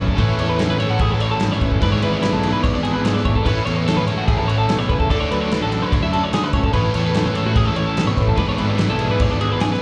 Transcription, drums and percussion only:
0.08 kick
0.18 kick, crash
0.39 crash
0.59 snare, crash
0.80 crash
0.99 kick, crash
1.20 crash
1.40 snare, crash
1.52 snare
1.61 kick, crash
1.72 kick
1.82 kick, crash
2.02 crash
2.23 snare, crash
2.43 crash
2.64 kick, crash
2.85 crash
3.05 snare, crash
3.17 snare
3.25 kick, crash
3.36 kick
3.46 kick, crash
3.67 crash
3.88 snare, crash
4.08 crash
4.28 kick, crash
4.49 crash
4.69 snare, crash
4.80 snare
4.90 kick, crash
5.00 kick
5.10 kick, crash
5.32 crash
5.52 snare, crash
5.72 crash
5.92 kick, crash
6.13 crash
6.33 snare, crash
6.53 kick, crash
6.64 kick
6.73 kick, crash
6.94 crash
7.14 snare, crash
7.35 crash
7.56 kick, crash
7.76 crash
7.97 snare, crash
8.17 kick, crash
8.28 kick
8.37 kick, crash
8.58 crash
8.78 snare, crash
8.99 crash
9.20 kick, crash
9.41 crash
9.60 snare, crash
9.73 snare

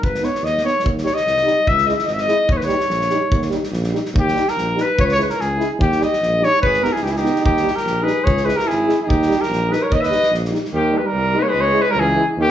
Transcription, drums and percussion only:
0.03 kick
0.15 snare
0.24 snare
0.35 snare
0.46 snare
0.58 snare
0.67 snare
0.80 snare
0.86 kick
0.98 snare
1.06 snare
1.17 snare
1.27 snare
1.37 snare
1.47 snare
1.67 kick
1.78 snare
1.89 snare
1.99 snare
2.08 snare
2.18 snare
2.28 snare
2.49 kick
2.61 snare
2.69 snare
2.80 snare
2.90 snare
3.01 snare
3.10 snare
3.32 kick
3.42 snare
3.51 snare
3.64 snare
3.73 snare
3.84 snare
3.95 snare
4.05 snare
4.16 kick
4.28 snare
4.37 snare
4.48 snare
4.58 snare
4.78 snare
4.99 kick
5.09 snare
5.20 snare
5.30 snare
5.41 snare
5.60 snare
5.81 kick
5.92 snare
6.02 snare
6.13 snare
6.23 snare
6.43 snare
6.63 kick
6.74 snare
6.85 snare
6.96 snare
7.06 snare
7.16 snare
7.26 snare
7.36 snare
7.46 kick
7.57 snare
7.68 snare
7.77 snare
7.87 snare
8.07 snare
8.27 kick
8.37 snare
8.49 snare
8.59 snare
8.70 snare
8.89 snare
9.10 kick
9.22 snare
9.31 snare
9.43 snare
9.53 snare
9.73 snare
9.92 kick
10.04 snare
10.12 snare
10.23 snare
10.34 snare
10.45 snare
10.55 snare
10.65 snare

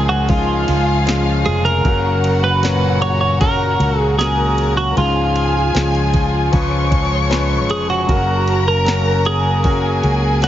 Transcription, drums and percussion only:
0.29 kick, ride
0.68 ride
1.07 snare, ride
1.46 ride
1.66 ride
1.85 kick, ride
2.24 ride
2.63 snare, ride
3.02 ride
3.41 kick, ride
3.80 ride
4.19 snare, ride
4.58 ride
4.78 ride
4.97 ride
5.36 ride
5.75 snare, ride
5.95 ride
6.14 kick, ride
6.53 kick, ride
6.92 kick, ride
7.31 snare, ride
7.70 ride
7.90 ride
8.09 kick, ride
8.48 ride
8.86 snare, ride
9.25 ride
9.64 kick, ride
10.04 ride
10.42 snare, ride

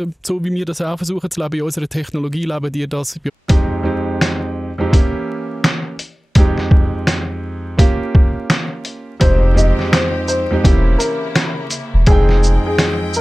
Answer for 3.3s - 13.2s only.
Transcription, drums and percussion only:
3.49 kick, closed hi-hat
4.21 snare, closed hi-hat
4.93 kick, closed hi-hat
5.64 snare, closed hi-hat
5.99 closed hi-hat
6.35 kick, closed hi-hat
6.58 snare
6.71 kick
7.07 snare, closed hi-hat
7.79 kick, closed hi-hat
8.15 kick
8.50 snare, closed hi-hat
8.85 closed hi-hat
9.21 kick, closed hi-hat
9.58 shaker
9.79 snare
9.93 snare, closed hi-hat
10.28 shaker
10.64 kick, closed hi-hat
11.00 closed hi-hat, shaker
11.36 snare, closed hi-hat
11.71 closed hi-hat, shaker
12.06 kick, closed hi-hat
12.29 snare
12.43 shaker
12.78 snare, closed hi-hat
13.14 shaker

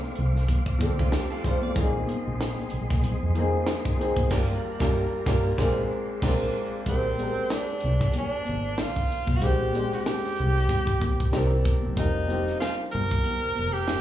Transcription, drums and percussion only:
0.02 high conga
0.15 closed hi-hat, muted conga, low conga
0.36 snare
0.48 kick, closed hi-hat, muted conga, high conga, low conga
0.66 kick
0.80 kick, closed hi-hat, muted conga, high conga
0.99 kick
1.12 snare, closed hi-hat
1.44 kick, closed hi-hat
1.62 high conga
1.75 kick, closed hi-hat, low conga
2.07 closed hi-hat, high conga
2.39 snare, closed hi-hat, muted conga
2.57 high conga
2.70 closed hi-hat, low conga
2.90 kick, snare
3.03 closed hi-hat, high conga, low conga
3.34 closed hi-hat, muted conga, high conga
3.66 snare, closed hi-hat, muted conga
3.85 kick
4.01 closed hi-hat
4.16 kick, high conga
4.30 kick, snare, crash
4.80 kick, snare
5.26 kick, snare
5.58 kick, snare
6.22 kick, snare, crash
6.86 kick, closed hi-hat, low conga
7.17 closed hi-hat, high conga
7.50 snare, closed hi-hat
7.80 closed hi-hat, muted conga, low conga
8.01 kick, snare
8.13 closed hi-hat, high conga, low conga
8.45 closed hi-hat, muted conga, high conga
8.78 snare, closed hi-hat
8.96 kick
9.10 closed hi-hat, muted conga
9.27 kick, high conga
9.41 kick, closed hi-hat, low conga
9.73 closed hi-hat, high conga
9.92 snare
10.06 snare, closed hi-hat
10.24 snare
10.36 closed hi-hat, muted conga, low conga
10.57 snare
10.69 kick, closed hi-hat, high conga, low conga
10.87 kick
11.00 kick, closed hi-hat, high conga
11.20 kick
11.33 snare, closed hi-hat, muted conga
11.64 kick, closed hi-hat, muted conga
11.81 high conga
11.96 kick, closed hi-hat, low conga
12.27 closed hi-hat, high conga
12.47 snare
12.62 snare, closed hi-hat
12.91 closed hi-hat, muted conga, low conga
13.11 kick
13.24 closed hi-hat, muted conga, high conga, low conga
13.55 closed hi-hat, high conga
13.88 snare, closed hi-hat

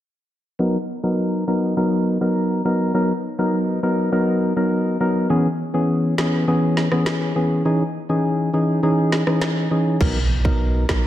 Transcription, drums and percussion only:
6.18 snare
6.77 snare
6.92 cross-stick
7.06 snare
9.12 snare
9.27 cross-stick
9.41 snare
10.01 kick, crash
10.45 kick
10.89 kick, snare

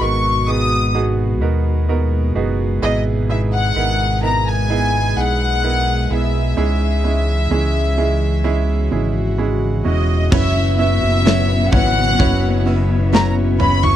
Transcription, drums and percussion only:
10.32 kick, floor tom, crash
11.27 snare
11.72 kick, floor tom
12.20 kick, floor tom
13.15 snare
13.60 floor tom
13.83 floor tom

